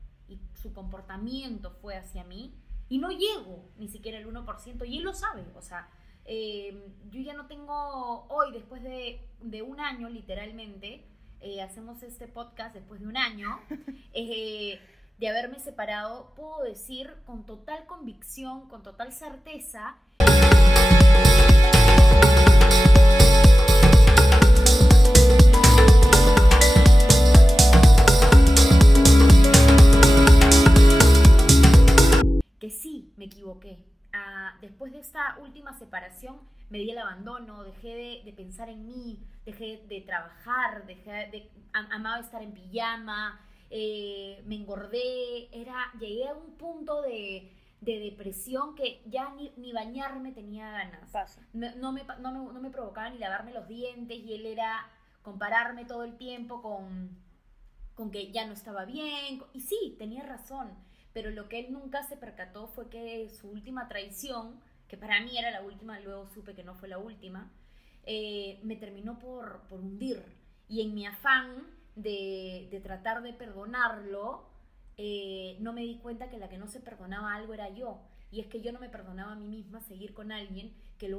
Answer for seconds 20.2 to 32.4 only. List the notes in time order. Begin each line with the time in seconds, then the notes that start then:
Already playing: C#2 F#3 C#4 A4 G#5
20.27 F#4, cross-stick, tambourine, low conga
20.42 tambourine, muted conga, djembe slap
20.52 F#1 F#4, kick, cross-stick, tambourine, djembe tone
20.65 tambourine, muted conga
20.76 tambourine, djembe tone
20.90 F#1, tambourine, muted conga, high conga
21.00 C#5, kick, tambourine
21.15 F#4, tambourine, djembe tone
21.25 F#1, tambourine, muted conga, djembe bass, low conga
21.39 tambourine, djembe tone
21.49 kick, tambourine, muted conga, high conga
21.64 F#5, tambourine
21.73 F#1, mid tom, tambourine, muted conga, djembe slap, djembe tone
21.88 F#4, tambourine, djembe slap
21.98 C#5, kick, tambourine, djembe tone
22.11 C#2, tambourine, muted conga, djembe bass
22.22 A4, cross-stick, tambourine, low conga
22.37 F#4, tambourine, muted conga, djembe tone
22.47 F#1, kick, cross-stick, mid tom, tambourine
22.61 tambourine, djembe slap, muted conga, djembe tone
22.71 A4, tambourine
22.85 F#1, kick, tambourine, muted conga, high conga
22.95 C#5, kick, tambourine, djembe tone
23.10 tambourine
23.19 F#1 A4, tambourine, muted conga, djembe tone, djembe bass, low conga
23.34 tambourine
23.43 B4, kick, tambourine, muted conga
23.58 tambourine, djembe tone
23.68 F#1 A4, tambourine, muted conga
23.82 tambourine, djembe slap, high conga, djembe tone, low conga
23.92 A4, kick, mid tom, tambourine, djembe bass
24.07 C#2, tambourine, djembe slap, muted conga
24.17 A4, cross-stick, tambourine, djembe tone, low conga
24.32 tambourine, djembe slap, muted conga
24.42 B1 A3 B3 D4 B4, kick, cross-stick, closed hi-hat, tambourine
24.55 closed hi-hat, tambourine, muted conga
24.66 open hi-hat, tambourine, djembe tone
24.81 B1, tambourine, muted conga, high conga
24.90 F#5, kick, closed hi-hat, tambourine, djembe tone
25.04 B4, closed hi-hat, tambourine
25.15 B1 B4, open hi-hat, tambourine, muted conga, djembe bass, low conga
25.30 tambourine, djembe tone
25.39 kick, closed hi-hat, tambourine, muted conga, high conga
25.53 B5, closed hi-hat, tambourine, djembe tone
25.63 B1, mid tom, open hi-hat, tambourine, djembe slap, muted conga
25.78 A4 B4, tambourine, djembe slap
25.88 F#5, kick, closed hi-hat, tambourine, djembe tone
26.02 F#1, closed hi-hat, tambourine, muted conga, djembe bass
26.12 D5, cross-stick, open hi-hat, tambourine, djembe tone, low conga
26.26 B4, tambourine, muted conga
26.37 B1, kick, cross-stick, closed hi-hat, tambourine
26.51 closed hi-hat, tambourine, muted conga, djembe slap, djembe tone
26.61 B4 D5, open hi-hat, tambourine
26.76 B1, tambourine, muted conga, high conga, djembe tone
26.86 F#5, kick, closed hi-hat, tambourine
27.00 closed hi-hat, tambourine
27.09 B1 D5, open hi-hat, tambourine, muted conga, djembe tone, djembe bass, low conga
27.25 tambourine
27.35 E5, kick, closed hi-hat, tambourine, muted conga, djembe tone
27.49 closed hi-hat, tambourine
27.59 B1 F#5, open hi-hat, tambourine, muted conga
27.73 tambourine, djembe slap, djembe tone, high conga, low conga
27.83 F#5, kick, closed hi-hat, mid tom, tambourine, djembe bass
27.98 F#1, closed hi-hat, tambourine, muted conga, djembe slap, djembe tone
28.08 B4, cross-stick, open hi-hat, tambourine, low conga
28.22 tambourine, djembe slap, muted conga
28.32 C#2 C#3 G#3 C#4 E4, kick, cross-stick, closed hi-hat, tambourine, djembe tone
28.47 closed hi-hat, tambourine, muted conga
28.57 open hi-hat, tambourine, djembe tone
28.70 C#2, tambourine, muted conga, high conga
28.81 G#4, kick, closed hi-hat, tambourine
28.95 C#4, closed hi-hat, tambourine, djembe tone
29.05 C#2, open hi-hat, tambourine, muted conga, low conga, djembe bass
29.19 tambourine, djembe tone
29.30 kick, closed hi-hat, tambourine, muted conga, high conga
29.44 C#5, closed hi-hat, tambourine
29.54 C#2, mid tom, open hi-hat, tambourine, djembe slap, muted conga, djembe tone
29.68 C#4, tambourine, djembe slap
29.78 G#4, kick, closed hi-hat, tambourine, djembe tone
29.93 G#1, closed hi-hat, tambourine, muted conga, djembe bass
30.03 E4, cross-stick, open hi-hat, tambourine, low conga
30.17 C#4, tambourine, muted conga, djembe tone
30.27 C#2, kick, cross-stick, closed hi-hat, mid tom, tambourine
30.41 closed hi-hat, tambourine, muted conga, djembe slap, high conga, djembe tone
30.52 E4, open hi-hat, tambourine
30.66 C#2, kick, cross-stick, closed hi-hat, tambourine, muted conga, high conga
30.76 G#4, kick, closed hi-hat, tambourine, djembe tone
30.90 closed hi-hat, tambourine
31.00 C#2 E4, cross-stick, open hi-hat, tambourine, muted conga, djembe tone, low conga, djembe bass
31.15 closed hi-hat, tambourine
31.24 F#4, kick, closed hi-hat, tambourine, muted conga
31.39 closed hi-hat, tambourine, djembe tone
31.49 C#2 C#4, open hi-hat, tambourine, muted conga, low conga
31.63 closed hi-hat, tambourine, djembe slap, high conga, djembe tone, low conga
31.74 B4, kick, closed hi-hat, mid tom, tambourine, djembe bass
31.88 G#1, closed hi-hat, tambourine, muted conga, djembe slap
31.98 E4, cross-stick, open hi-hat, tambourine, djembe tone, low conga
32.12 closed hi-hat, tambourine, muted conga, djembe slap
32.22 F#1 F#3 C#4 F#4 A4 G#5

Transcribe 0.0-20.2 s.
y su comportamiento fue hacia mí, y no llego ni siquiera el 1%, y él lo sabe, o sea, eh, yo ya no tengo, hoy después de, un año literalmente, eh, hacemos este podcast después de un año, eh, de haberme separado, puedo decir con total convicción, con total certeza,